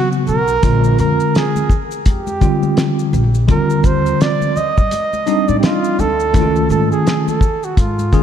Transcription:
Already playing: tine electric piano C#3 F#3 B3 F#4
0.12 maracas
0.27 upright bass B1, flugelhorn A#4, high conga, low conga, maracas, shaker
0.48 maracas
0.63 upright bass A#1, tine electric piano D3 G#3 C4 F4, kick, closed hi-hat, maracas
0.84 maracas
0.99 upright bass F2, flugelhorn A#4, closed hi-hat, shaker, maracas
1.20 maracas
1.35 flugelhorn G#4, snare, closed hi-hat, maracas
1.56 high conga, maracas
1.70 kick, low conga, shaker, maracas
1.91 maracas
2.06 upright bass F2, flugelhorn G4, kick, closed hi-hat, high conga, maracas
2.27 high conga, maracas
2.41 tine electric piano D3 G3 C4 F4, kick, closed hi-hat, shaker, maracas
2.63 high conga, maracas
2.77 snare, closed hi-hat, maracas
2.99 maracas
3.13 upright bass A#1, high conga, low conga, shaker, maracas
3.35 maracas
3.48 upright bass D#2, tine electric piano D3 G3 C4 F4, flugelhorn A#4, kick, closed hi-hat, maracas
3.70 maracas
3.84 flugelhorn C5, kick, closed hi-hat, shaker, maracas
4.06 maracas
4.21 flugelhorn D5, snare, closed hi-hat, maracas
4.42 high conga, maracas
4.56 flugelhorn D#5, low conga, shaker, maracas
4.78 upright bass G2, kick, maracas
4.91 closed hi-hat, high conga, maracas
5.13 high conga, maracas
5.26 tine electric piano G3 C4 D4 D#4, closed hi-hat, shaker, maracas
5.48 upright bass A2, flugelhorn D5, high conga, maracas
5.60 flugelhorn F4 G4, snare, closed hi-hat, maracas
5.84 maracas
5.99 upright bass D2, flugelhorn A4, high conga, low conga, maracas, shaker
6.20 maracas
6.33 upright bass C#2, tine electric piano D#3 A3 C#4 E4, kick, closed hi-hat, maracas
6.41 tine electric piano F4
6.56 maracas
6.70 upright bass G#2, flugelhorn A4, shaker, maracas
6.92 flugelhorn G#4, maracas
7.07 snare, closed hi-hat, maracas
7.28 flugelhorn A4, high conga, maracas
7.41 kick, low conga, shaker, maracas
7.63 flugelhorn F#4, maracas
7.77 upright bass G#2, flugelhorn F4, kick, closed hi-hat, high conga, maracas
7.99 high conga, maracas
8.12 tine electric piano D#3 G#3 C#4 G#4, kick, closed hi-hat, shaker, maracas

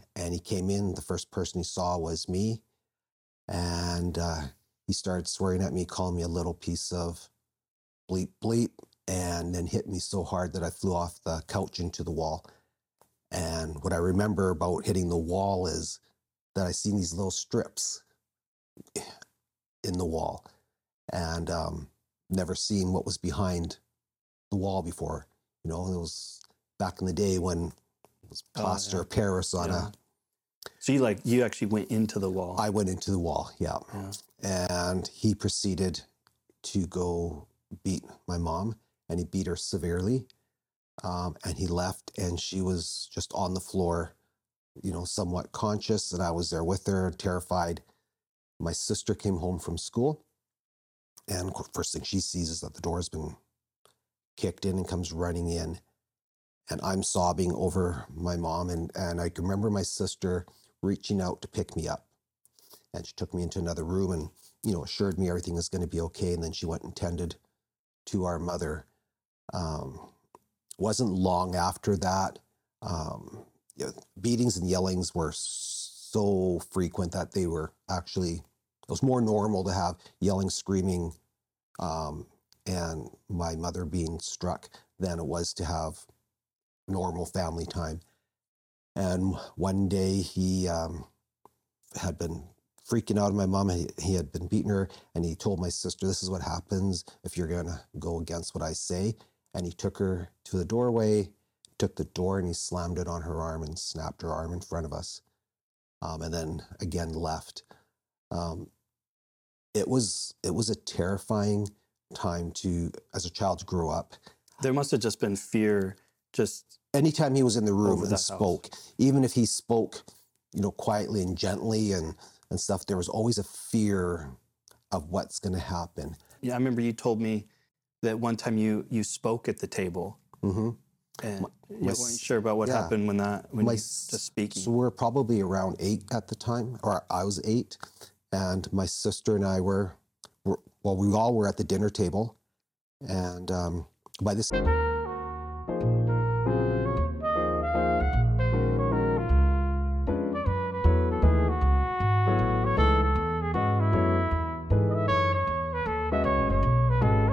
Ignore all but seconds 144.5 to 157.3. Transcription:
Already playing: upright bass F#1
144.50 upright piano D#3 G#3 C#4 F#4 C5, trumpet C5
144.65 upright bass D#2, trumpet A#4
145.06 trumpet F#4
145.68 upright piano F3 A#3 D#4 G#4 C5, muted upright bass stroke
145.81 upright bass A#1
146.08 trumpet A#4
146.45 upright piano C#3 F#3 C4 F4 G#4, trumpet C5
146.85 trumpet C#5
146.97 upright bass D#2
147.23 trumpet D#5
147.35 upright piano F3 A#3 D#4 G#4 C5
147.62 trumpet F5
147.74 upright piano F3 A#3 D#4 G#4 C5
148.00 upright bass C#2, trumpet F#5
148.13 upright bass A#1
148.39 trumpet C5
148.52 upright piano D#3 G#3 C#4 F#4 A#4
148.79 trumpet C#5
148.91 upright piano D#3 G#3 C#4 F#4 A#4, trumpet A#4
149.17 trumpet F4
149.29 upright bass C#2
150.07 upright bass F2, upright piano G#3 C#4 D4 F4 B4
150.34 trumpet D5
150.46 upright bass F#2, trumpet B4
150.72 trumpet B4
150.84 upright bass E2, upright piano F#3 B3 E4 A4 C#5
151.11 trumpet A4
151.22 upright bass D#2, upright piano E3 A3 D#4 G#4 B4, trumpet G#4
151.49 trumpet F#4
151.61 upright bass C#2
151.87 muted upright bass stroke
152.00 upright bass G#1
152.26 upright piano F#3 B3 E4 A4 C#5
152.39 upright bass A1
152.65 trumpet C#5
152.76 upright bass C#2, upright piano E3 A3 D#4 G#4 B4, trumpet A4
153.03 trumpet A4
153.15 upright bass E2
153.41 trumpet G#4
153.54 upright bass G#2, upright piano G#3 C#4 F#4 B4 D#5, trumpet F#4
153.80 trumpet E4
153.92 upright bass F#2, upright piano F#3 B3 E4 A4 C#5
154.31 upright bass E2
154.70 upright bass G#2, upright piano E3 D#4 G#4 A4 B4
154.90 trumpet D#5
154.94 trumpet E5
155.08 upright bass F#2, trumpet C#5
155.34 trumpet C#5
155.47 upright bass E2
155.73 trumpet B4
155.86 upright bass D#2, trumpet A4
156.11 upright piano G#3 C#4 F#4 B4 D#5, trumpet E5
156.24 upright bass C#2, trumpet C#5
156.38 upright bass A1
156.50 upright bass F#1, trumpet C#5
156.63 upright bass B1
156.89 trumpet B4
157.01 upright bass G#1, upright piano G#3 C#4 F#4 B4 D#5, trumpet A4
157.28 trumpet C#5

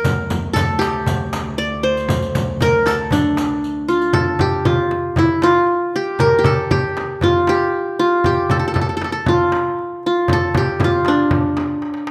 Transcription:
Already playing: qanun A#4
0.04 cello D2, riq, darbuka dum, frame drum
0.30 riq, frame drum
0.53 qanun A4, riq, darbuka dum, frame drum
0.69 darbuka ka
0.79 qanun G4, riq, darbuka tek, frame drum
1.06 riq, darbuka dum, frame drum
1.33 riq, darbuka tek, frame drum
1.58 qanun D5, riq
1.83 qanun C5, darbuka ka
1.97 riq
2.08 riq, frame drum, darbuka dum
2.22 riq
2.35 riq, frame drum, darbuka dum
2.61 qanun A#4, riq, darbuka dum, frame drum
2.86 qanun A4, riq, darbuka tek, frame drum
3.11 qanun D4, riq, darbuka dum, frame drum
3.37 riq, darbuka tek, frame drum
3.63 riq, darbuka ka
3.88 qanun F4, riq
4.02 riq
4.13 qanun A4, darbuka dum, frame drum
4.39 qanun G4, darbuka dum, frame drum
4.65 qanun F4, darbuka dum, frame drum
4.91 frame drum
5.16 qanun E4, darbuka dum, frame drum
5.42 qanun F4, darbuka tek, frame drum
5.67 darbuka ka
5.93 qanun G4, darbuka ka
6.19 qanun A#4, frame drum, darbuka dum
6.39 qanun G4
6.44 qanun A4, frame drum, darbuka dum
6.71 qanun G4, darbuka dum, frame drum
6.97 darbuka tek, frame drum
7.21 qanun F4, darbuka dum, frame drum
7.47 qanun G4, darbuka tek, frame drum
7.74 darbuka ka
7.99 qanun F4, darbuka ka
8.24 qanun G4, darbuka dum, frame drum
8.50 qanun A4, darbuka dum, frame drum
8.59 qanun A4
8.68 qanun A4
8.74 qanun A4, frame drum, darbuka dum
8.81 qanun A4
8.89 qanun A4
8.97 qanun A4
9.01 qanun A4, darbuka tek, frame drum
9.12 qanun A4
9.26 qanun F4, frame drum, darbuka dum
9.52 darbuka tek, frame drum
9.79 darbuka ka
10.03 qanun F4, darbuka ka
10.28 darbuka dum, frame drum
10.33 qanun A4
10.54 qanun G4, darbuka dum, frame drum
10.80 darbuka dum, frame drum
10.84 qanun F4
10.92 darbuka ka
11.05 qanun D4, darbuka tek, frame drum
11.31 frame drum, darbuka dum
11.57 darbuka tek, frame drum
11.82 darbuka tek
11.94 darbuka ka
12.07 darbuka tek

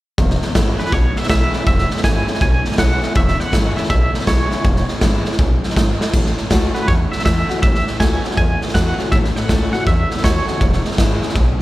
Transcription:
0.18 upright bass E1, steel-string acoustic guitar E2, kick, snare
0.30 snare
0.42 muted upright bass stroke, snare
0.55 upright bass G#1, steel-string acoustic guitar E3 G#3 C#4 E4, kick, snare, hi-hat pedal
0.78 steel-string acoustic guitar C#4 E4, clean electric guitar B4, muted upright bass stroke, snare
0.86 snare
0.92 upright bass B1, steel-string acoustic guitar B2, clean electric guitar C#5, kick, snare
1.16 clean electric guitar E5, muted upright bass stroke, snare
1.23 snare
1.28 upright bass B1, steel-string acoustic guitar E3 G#3 C#4 E4, clean electric guitar E5, kick, snare, hi-hat pedal
1.53 muted upright bass stroke, snare
1.67 upright bass E1, steel-string acoustic guitar E2, clean electric guitar E5, kick, snare
1.78 snare
1.90 muted upright bass stroke, snare
1.97 snare
2.03 upright bass G#1, steel-string acoustic guitar E3 G#3 C#4 E4, clean electric guitar G#5, kick, snare, hi-hat pedal
2.27 steel-string acoustic guitar C#4 E4, muted upright bass stroke, snare
2.35 snare
2.41 upright bass B1, steel-string acoustic guitar B2, clean electric guitar G#5, kick, snare
2.65 muted upright bass stroke, snare
2.72 snare
2.78 upright bass B1, steel-string acoustic guitar E3 G#3 C#4 E4, clean electric guitar F#5, kick, snare, hi-hat pedal
3.02 steel-string acoustic guitar C#4 E4, muted upright bass stroke, snare
3.15 upright bass E1, steel-string acoustic guitar E2, clean electric guitar E5, kick, snare
3.28 snare
3.40 clean electric guitar F#5, muted upright bass stroke, snare
3.52 upright bass G#1, steel-string acoustic guitar E3 G#3 C#4 E4, kick, snare, hi-hat pedal
3.76 steel-string acoustic guitar C#4 E4, clean electric guitar E5, muted upright bass stroke, snare
3.84 snare
3.90 upright bass B1, steel-string acoustic guitar B2, clean electric guitar E5, kick, snare
4.14 muted upright bass stroke, snare
4.21 snare
4.27 upright bass B1, steel-string acoustic guitar E3 G#3 C#4 E4, clean electric guitar C#5, kick, snare, hi-hat pedal
4.51 steel-string acoustic guitar C#4 E4, muted upright bass stroke, snare
4.65 upright bass E1, steel-string acoustic guitar E2, kick, snare
4.76 snare
4.88 muted upright bass stroke, snare
5.01 upright bass G#1, steel-string acoustic guitar E3 G#3 C#4 E4, kick, snare, hi-hat pedal
5.25 steel-string acoustic guitar C#4 E4, muted upright bass stroke, snare
5.32 snare
5.39 upright bass B1, steel-string acoustic guitar F#2, kick, snare
5.63 muted upright bass stroke, snare
5.70 snare
5.76 upright bass G#1, steel-string acoustic guitar G#2, kick, snare, hi-hat pedal
6.01 muted upright bass stroke, snare
6.14 upright bass A1, steel-string acoustic guitar A2, kick, snare, splash
6.26 snare
6.37 muted upright bass stroke, snare
6.50 upright bass C#2, steel-string acoustic guitar E3 A3 C#4 F#4, kick, snare, hi-hat pedal
6.74 steel-string acoustic guitar C#4 F#4, clean electric guitar B4, muted upright bass stroke, snare
6.88 steel-string acoustic guitar E2, upright bass E2, clean electric guitar C#5, kick, snare
7.12 clean electric guitar E5, muted upright bass stroke, snare
7.19 snare
7.25 upright bass E2, steel-string acoustic guitar E3 A3 C#4 F#4, clean electric guitar E5, kick, snare, hi-hat pedal
7.49 steel-string acoustic guitar C#4 F#4, muted upright bass stroke, snare
7.62 upright bass A1, steel-string acoustic guitar A2, clean electric guitar E5, kick, snare
7.75 snare
7.87 muted upright bass stroke, snare
8.00 upright bass C#2, steel-string acoustic guitar E3 A3 C#4 F#4, clean electric guitar G#5, kick, snare, hi-hat pedal
8.24 steel-string acoustic guitar C#4 F#4, snare
8.31 snare
8.37 upright bass E2, steel-string acoustic guitar E2, clean electric guitar G#5, kick, snare
8.62 muted upright bass stroke, snare
8.68 snare
8.74 upright bass E2, steel-string acoustic guitar E3 A3 C#4 F#4, clean electric guitar F#5, kick, snare, hi-hat pedal
8.98 steel-string acoustic guitar C#4 F#4, muted upright bass stroke, snare
9.12 upright bass A1, steel-string acoustic guitar A2, clean electric guitar E5, kick, snare
9.24 snare
9.36 clean electric guitar F#5, muted upright bass stroke, snare
9.49 upright bass C#2, steel-string acoustic guitar E3 A3 C#4 F#4, kick, snare, hi-hat pedal
9.73 steel-string acoustic guitar C#4 F#4, clean electric guitar F#5, muted upright bass stroke, snare
9.87 steel-string acoustic guitar E2, upright bass E2, clean electric guitar E5, kick, snare
10.11 muted upright bass stroke, snare
10.18 snare
10.24 upright bass D#2, steel-string acoustic guitar E3 A3 C#4 F#4, clean electric guitar C#5, kick, snare, hi-hat pedal
10.47 steel-string acoustic guitar C#4 F#4, muted upright bass stroke, snare
10.61 upright bass E1, steel-string acoustic guitar E2, kick, snare
10.73 snare
10.85 muted upright bass stroke, snare
10.92 snare
10.97 upright bass G#1, steel-string acoustic guitar E3 G#3 C#4 E4, kick, snare, hi-hat pedal
11.22 steel-string acoustic guitar C#4 E4, muted upright bass stroke, snare
11.29 snare
11.35 upright bass B1, steel-string acoustic guitar B2, kick, snare

